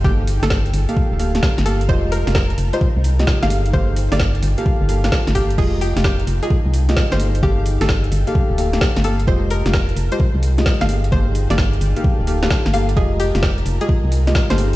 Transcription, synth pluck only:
X:1
M:4/4
L:1/16
Q:"Swing 16ths" 1/4=130
K:Gphr
V:1 name="Synth pluck"
G z2 =A z8 z2 A z | c z B z B z2 c z4 z f z2 | c z2 d z8 z2 G z | A z G z G z2 A z4 z c z2 |
G z2 =A z8 z2 A z | c z B z B z2 c z4 z f z2 | c z2 d z8 z2 f z | A z G z G z2 A z4 z c z2 |]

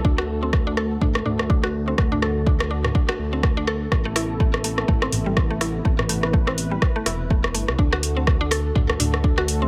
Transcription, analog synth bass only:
X:1
M:4/4
L:1/16
Q:"Swing 16ths" 1/4=124
K:Dmix
V:1 name="Analog synth bass" clef=bass
D,,8 D,, z D,,6 | D,,8 z2 D,,6 | A,,,8 A,,, z A,,,6 | A,,,8 z2 E,,,4 G,,, C,, |
D,,8 D,, z D,,6 |]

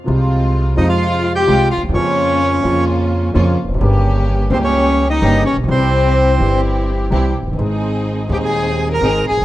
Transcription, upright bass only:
X:1
M:4/4
L:1/16
Q:1/4=127
K:Fm
V:1 name="Upright bass" clef=bass
C,,4- C,,3/2 z/2 F,,4- F,,3/2 z/2 C,,3/2 z =D,,/2 E,,/2 =E,,/2 | F,,4- F,,3/2 z/2 F,,4- F,,3/2 z/2 F,,3/2 z =E,,,/2 F,,,/2 _G,,,/2 | G,,,4- G,,,3/2 z/2 D,,4- D,,3/2 z/2 G,,,3/2 z =A,,,/2 B,,,/2 =B,,,/2 | C,,4- C,,3/2 z/2 G,,,4- G,,,3/2 z/2 C,,3/2 z F,,,/2 _G,,,/2 =G,,,/2 |
A,,,4- A,,,3/2 z/2 E,,4- E,,3/2 z/2 A,,,3/2 z G,,,/2 A,,,/2 z/2 |]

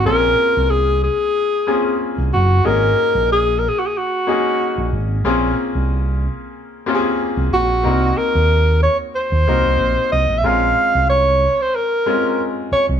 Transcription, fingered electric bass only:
X:1
M:4/4
L:1/16
Q:"Swing 16ths" 1/4=92
K:Bbm
V:1 name="Fingered electric bass" clef=bass
B,,,2 z C,,4 z6 C,, G,,,2 | A,,,2 z B,,,4 z6 B,,, A,,,2 | B,,,2 z C,,4 z6 C,, B,,,2 | C,,2 z E,,4 z2 E,, C,, C,, B,,, z C,, B,,, |
B,,,2 z C,,4 z8 C,, |]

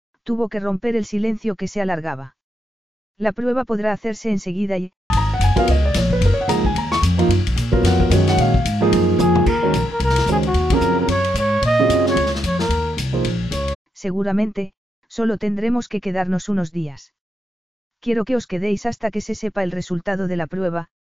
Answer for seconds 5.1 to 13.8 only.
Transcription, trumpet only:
X:1
M:4/4
L:1/8
Q:"Swing" 1/4=222
K:G#dor
V:1 name="Trumpet"
z8 | z8 | z8 | z6 G2 |
[K:Ebdor] B3 B B2 A G- | G B2 B d2 d2 | e3 d2 z d B- | B2 z4 d2 |]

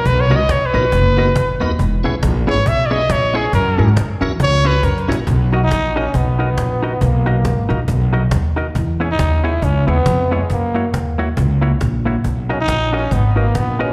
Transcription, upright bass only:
X:1
M:4/4
L:1/8
Q:"Swing" 1/4=138
K:B
V:1 name="Upright bass" clef=bass
B,,, C,, B,,, A,,, F,,,2 A,,, D,, | E,,, B,,, A,,, G,,, B,,,2 A,,,2 | F,, G,, F,, E,, C,,2 F,, A,,, | B,,,2 A,,,2 B,,,2 A,,,2 |
B,,,2 G,,, A,,, B,,,2 D,,2 | E,,2 D,,2 C,, D,, ^E,,2 | F,,2 D,,2 C,,2 A,,,2 | B,,,2 A,,,2 G,,,2 A,,,2 |]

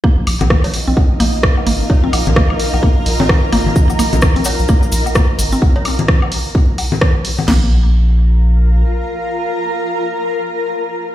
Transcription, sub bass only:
X:1
M:4/4
L:1/16
Q:"Swing 16ths" 1/4=129
K:Cphr
V:1 name="Sub bass" clef=bass
z B,,, B,,, B,,, z B,,, z B,,, z2 B,,, z3 A,,, z | z B,,, B,,, B,,, z B,,, z B,,, z2 B,,, z3 A,,, z | z B,,, B,,, B,,, z B,,, z B,,, z2 B,,, z3 A,,, z | z16 |
B,,,12 z4 | z16 |]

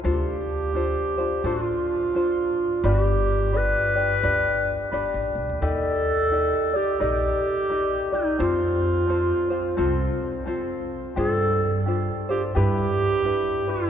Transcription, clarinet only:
X:1
M:4/4
L:1/8
Q:"Swing" 1/4=86
K:Gmix
V:1 name="Clarinet"
G4 F4 | G2 B4 z2 | A3 G G3 _E | F6 z2 |
A2 z G G3 E |]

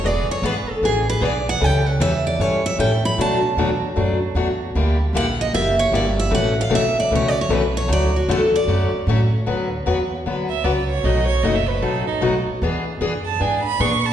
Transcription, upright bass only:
X:1
M:4/4
L:1/8
Q:"Swing" 1/4=153
K:D
V:1 name="Upright bass" clef=bass
E,,, z ^G,,, z A,,,2 B,,,2 | C,,2 E,,2 G,,2 A,,2 | B,,2 E,,2 F,,2 E,,2 | D,,2 _B,,,2 F,,,2 G,,,2 |
A,,,2 B,,,2 C,,2 B,,,2 | D,,2 E,,2 F,, z A,,2 | D,,2 E,,2 D,,2 C,,2 | B,,,2 F,,,2 A,,,2 B,,, z |
E,,2 F,,2 ^G,,2 _B,,2 |]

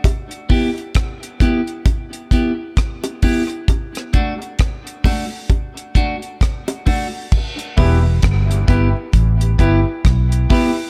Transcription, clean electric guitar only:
X:1
M:4/4
L:1/8
Q:"Swing 16ths" 1/4=66
K:Em
V:1 name="Clean electric guitar"
z [B,EG] z [B,EG] z [B,EG] z [B,EG] | z [A,DF] z [A,DF] z [A,DF] z [A,DF] | z [B,EG] z [B,EG] z [B,EG] z [B,EG] |]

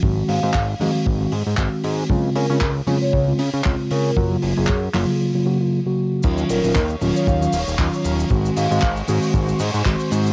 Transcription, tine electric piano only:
X:1
M:4/4
L:1/16
Q:"Swing 16ths" 1/4=116
K:Ebdor
V:1 name="Tine electric piano"
[E,A,CG]3 [E,A,CG] z2 [E,A,CG]3 [E,A,CG] z2 [E,A,CG]4 | [D,A,CF]3 [D,A,CF] z2 [D,A,CF]3 [D,A,CF] z2 [D,A,CF]4 | [D,G,B,F]3 [D,G,B,F] z2 [D,G,B,F]3 [D,G,B,F] [D,G,B,G] [D,G,B,F] z [D,G,B,G]3 | [E,G,DF]3 [E,G,DF] z2 [E,G,DF]3 [E,G,DF] z2 [E,G,DF]4 |
[E,A,CG]3 [E,A,CG] z2 [E,A,CG]3 [E,A,CG] z2 [E,A,CG]4 |]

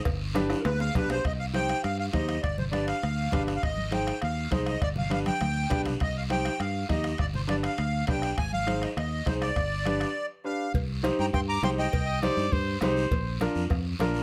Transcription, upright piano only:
X:1
M:4/4
L:1/8
Q:1/4=202
K:Gphr
V:1 name="Upright piano"
z2 [DG=B] z3 [DGB] z | z2 [EGc] z3 [EGc] z | z2 [DG=B] z3 [DGB] z | z2 [EAc] z3 [EAc] z |
z2 [DG=B] z3 [DGB] z | z2 [EGc] z3 [EGe] z | z2 [DG=B] z3 [DGB] z | z2 [EAc] z3 [EAc] z |
z2 [DG=B] z3 [DGB] z | [K:Cm] z2 [EGc] z3 [EGc] z | z2 [EGc] z3 [EGc] z | z2 [DFB] z3 [DFB] z |]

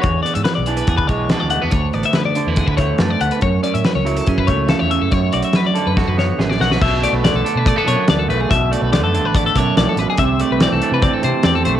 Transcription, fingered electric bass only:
X:1
M:4/4
L:1/16
Q:1/4=142
K:Dlyd
V:1 name="Fingered electric bass" clef=bass
E,,2 z G,, z B,,,3 E,,2 B,,,3 D,,2 E,, | D,,2 A,,, z D,3 E,,2 D,,3 F,,2 D,, z | F,,2 z A,, z C,,3 F,,2 C,,3 E,,2 F,, | F,,2 B,,, z F,3 F,,2 F,,3 A,,,2 B,,,2 |
B,,,3 B,,,2 B,,, z B,,2 z B,, z D,,2 B,,,2 | B,,,3 B,,,2 F,,2 A,,,3 B,,2 B,,, z A,,, z | =C,,3 C,,2 C,, z =C,2 z C, z E,,2 B,,,2 |]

